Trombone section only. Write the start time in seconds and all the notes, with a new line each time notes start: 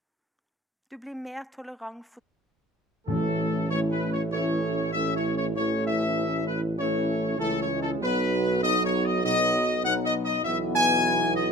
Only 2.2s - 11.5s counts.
3.07 E3 A3
3.69 E3 A3
4.32 E3 A3
4.94 E3 A3
5.56 E3 A3
6.78 E3 A3
7.38 E3 A3
7.69 G#3
8.01 B2 F#3
8.64 B2 F#3
9.24 B2 F#3
9.84 B2 F#3
10.45 B2 E3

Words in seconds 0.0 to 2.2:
Du blir mer tolerant for